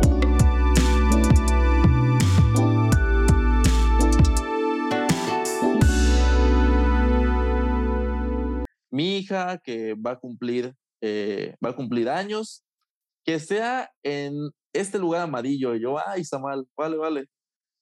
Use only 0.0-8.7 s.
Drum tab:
CC |------------------------------------------------|------------------------------------------------|x-----------------------------------------------|
HH |x-----x-----x-----x-x-x-x-----------x-----x-----|x-----x-----x-----x-x-x-x-----------x-----o-----|------------------------------------------------|
SD |---r--------o-----------------------o-----------|------------o-----------------------o-----------|------------------------------------------------|
BD |o-----o--------------o--------o--------o--------|o-----o--------------o--------------------------|o-----------------------------------------------|